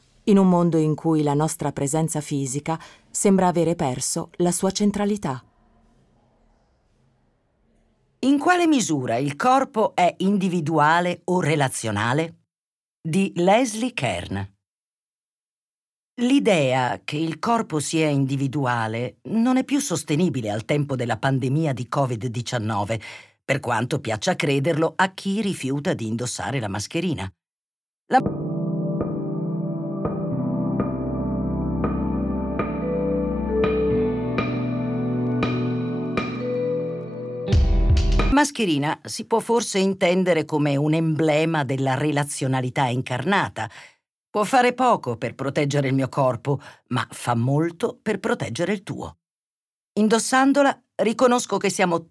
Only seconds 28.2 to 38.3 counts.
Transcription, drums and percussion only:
28.26 cross-stick
29.01 cross-stick
30.05 cross-stick
30.80 cross-stick
31.84 cross-stick
32.59 cross-stick
33.64 cross-stick
34.38 cross-stick
35.43 cross-stick
36.17 cross-stick
37.52 kick, closed hi-hat
37.89 kick
37.97 closed hi-hat
38.12 closed hi-hat
38.19 cross-stick

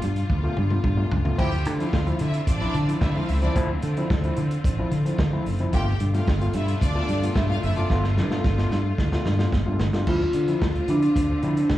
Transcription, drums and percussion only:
0.02 closed hi-hat
0.16 closed hi-hat
0.30 kick, high tom
0.57 mid tom
0.70 mid tom
0.84 kick, mid tom
1.11 floor tom
1.25 floor tom
1.39 kick, crash
1.52 closed hi-hat
1.65 closed hi-hat
1.80 closed hi-hat
1.93 kick, snare
2.07 closed hi-hat
2.19 closed hi-hat
2.34 closed hi-hat
2.47 kick, closed hi-hat
2.62 closed hi-hat
2.74 closed hi-hat
2.89 closed hi-hat
3.01 kick, snare
3.29 open hi-hat
3.42 closed hi-hat
3.56 kick, closed hi-hat
3.82 closed hi-hat
3.97 closed hi-hat
4.10 kick, snare
4.24 closed hi-hat
4.37 closed hi-hat
4.51 closed hi-hat
4.64 kick, closed hi-hat
4.91 closed hi-hat
5.06 closed hi-hat
5.18 kick, snare
5.46 open hi-hat
5.59 closed hi-hat
5.73 kick, closed hi-hat
5.87 snare
6.00 closed hi-hat
6.14 closed hi-hat
6.28 kick, snare
6.41 closed hi-hat
6.53 closed hi-hat
6.68 closed hi-hat
6.81 kick, closed hi-hat
7.08 closed hi-hat
7.23 closed hi-hat
7.35 kick, snare
7.63 open hi-hat
7.76 closed hi-hat
7.90 kick, snare
8.04 snare
8.17 snare
8.31 snare
8.44 kick, snare
8.58 snare
8.71 snare
8.98 kick, snare
9.12 snare
9.25 snare
9.39 snare
9.52 kick, snare
9.79 snare
9.93 snare
10.07 kick, crash
10.21 snare
10.33 closed hi-hat
10.48 closed hi-hat
10.62 kick, snare
10.75 closed hi-hat
10.88 closed hi-hat
11.02 closed hi-hat
11.16 kick, closed hi-hat
11.43 closed hi-hat
11.57 closed hi-hat
11.70 kick, snare

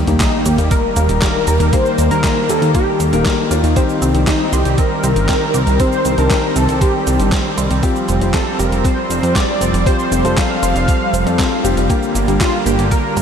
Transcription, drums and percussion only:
0.07 closed hi-hat, cabasa
0.20 kick, snare, clap, closed hi-hat, cabasa
0.46 closed hi-hat, cabasa
0.58 closed hi-hat, cabasa
0.71 kick, closed hi-hat, cabasa
0.96 closed hi-hat, cabasa
1.09 closed hi-hat, cabasa
1.22 kick, snare, clap, closed hi-hat, cabasa
1.47 closed hi-hat, cabasa
1.60 closed hi-hat, cabasa
1.73 kick, closed hi-hat, cabasa
1.86 cabasa
1.98 closed hi-hat, cabasa
2.11 closed hi-hat, cabasa
2.24 kick, snare, clap, closed hi-hat, cabasa
2.49 closed hi-hat, cabasa
2.62 closed hi-hat, cabasa
2.75 kick, closed hi-hat, cabasa
3.00 closed hi-hat, cabasa
3.13 closed hi-hat, cabasa
3.25 kick, snare, clap, closed hi-hat, cabasa
3.51 closed hi-hat, cabasa
3.64 closed hi-hat, cabasa
3.76 kick, closed hi-hat, cabasa
3.89 cabasa
4.02 closed hi-hat, cabasa
4.15 closed hi-hat, cabasa
4.27 kick, snare, clap, closed hi-hat, cabasa
4.53 closed hi-hat, cabasa
4.65 closed hi-hat, cabasa
4.78 kick, closed hi-hat, cabasa
5.04 closed hi-hat, cabasa
5.16 closed hi-hat, cabasa
5.29 kick, snare, clap, closed hi-hat, cabasa
5.54 closed hi-hat, cabasa
5.67 closed hi-hat, cabasa
5.80 kick, closed hi-hat, cabasa
5.92 cabasa
6.05 closed hi-hat, cabasa
6.18 closed hi-hat, cabasa
6.30 kick, snare, clap, closed hi-hat, cabasa
6.56 closed hi-hat, cabasa
6.69 closed hi-hat, cabasa
6.81 kick, closed hi-hat, cabasa
7.07 closed hi-hat, cabasa
7.20 closed hi-hat, cabasa
7.32 kick, snare, clap, closed hi-hat, cabasa
7.58 closed hi-hat, cabasa
7.71 closed hi-hat, cabasa
7.83 kick, closed hi-hat, cabasa
7.96 cabasa
8.09 closed hi-hat, cabasa
8.21 closed hi-hat, cabasa
8.34 kick, snare, clap, closed hi-hat, cabasa
8.60 closed hi-hat, cabasa
8.72 closed hi-hat, cabasa
8.85 kick, closed hi-hat, cabasa
9.11 closed hi-hat, cabasa
9.23 closed hi-hat, cabasa
9.35 kick, snare, clap, closed hi-hat, cabasa
9.61 closed hi-hat, cabasa
9.74 closed hi-hat, cabasa
9.86 kick, closed hi-hat, cabasa
9.99 cabasa
10.12 closed hi-hat, cabasa
10.25 closed hi-hat, cabasa
10.37 kick, snare, clap, closed hi-hat, cabasa
10.63 closed hi-hat, cabasa
10.76 closed hi-hat, cabasa
10.88 kick, closed hi-hat, cabasa
11.14 closed hi-hat, cabasa
11.27 closed hi-hat, cabasa
11.39 kick, snare, clap, closed hi-hat, cabasa
11.65 closed hi-hat, cabasa
11.77 closed hi-hat, cabasa
11.90 kick, closed hi-hat, cabasa
12.03 cabasa
12.15 closed hi-hat, cabasa
12.28 closed hi-hat, cabasa
12.40 kick, snare, clap, closed hi-hat, cabasa
12.66 closed hi-hat, cabasa
12.79 closed hi-hat, cabasa
12.91 kick, closed hi-hat, cabasa
13.17 closed hi-hat, cabasa

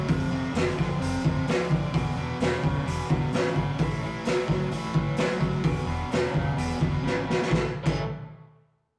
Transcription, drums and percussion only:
0.08 kick, open hi-hat
0.55 snare, open hi-hat
0.79 kick, snare
1.02 open hi-hat
1.25 kick
1.47 snare, open hi-hat
1.71 kick
1.94 kick, open hi-hat
2.40 snare, open hi-hat
2.64 kick
2.87 open hi-hat
3.10 kick
3.32 snare, open hi-hat
3.46 snare
3.56 kick
3.78 kick, open hi-hat
4.25 snare, open hi-hat
4.48 kick, snare
4.71 open hi-hat
4.94 kick
5.17 snare, open hi-hat
5.31 snare
5.41 kick
5.63 kick, open hi-hat
6.11 snare, open hi-hat
6.34 kick
6.58 open hi-hat
6.81 kick
7.06 snare
7.30 snare
7.42 snare
7.51 kick, snare
7.86 kick, crash

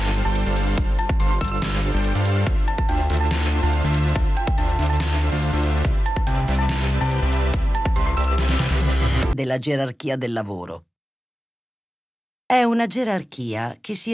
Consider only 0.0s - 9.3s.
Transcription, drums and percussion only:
0.14 closed hi-hat
0.35 closed hi-hat
0.56 closed hi-hat
0.78 kick, closed hi-hat
0.99 closed hi-hat
1.09 kick
1.20 closed hi-hat
1.41 kick, closed hi-hat
1.44 closed hi-hat
1.48 closed hi-hat
1.62 snare, closed hi-hat
1.83 closed hi-hat
2.04 closed hi-hat
2.25 closed hi-hat
2.47 kick, closed hi-hat
2.68 closed hi-hat
2.78 kick
2.89 closed hi-hat
3.10 closed hi-hat
3.13 closed hi-hat
3.17 closed hi-hat
3.31 snare, closed hi-hat
3.52 closed hi-hat
3.73 closed hi-hat
3.94 closed hi-hat
4.16 kick, closed hi-hat
4.37 closed hi-hat
4.47 kick
4.58 closed hi-hat
4.79 closed hi-hat
4.82 closed hi-hat
4.86 closed hi-hat
5.00 snare, closed hi-hat
5.21 closed hi-hat
5.42 closed hi-hat
5.63 closed hi-hat
5.85 kick, closed hi-hat
6.06 closed hi-hat
6.16 kick
6.27 closed hi-hat
6.48 closed hi-hat
6.52 closed hi-hat
6.55 closed hi-hat
6.69 snare, closed hi-hat
6.90 closed hi-hat
7.11 closed hi-hat
7.33 closed hi-hat
7.54 kick, closed hi-hat
7.75 closed hi-hat
7.85 kick
7.96 closed hi-hat
8.17 closed hi-hat
8.21 closed hi-hat
8.24 closed hi-hat
8.38 snare, closed hi-hat
8.49 snare
8.59 snare, closed hi-hat
8.70 mid tom
8.80 closed hi-hat, mid tom
9.02 mid tom, open hi-hat
9.12 mid tom
9.23 kick, closed hi-hat

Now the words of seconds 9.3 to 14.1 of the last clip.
della gerarchia del lavoro? È una gerarchia che si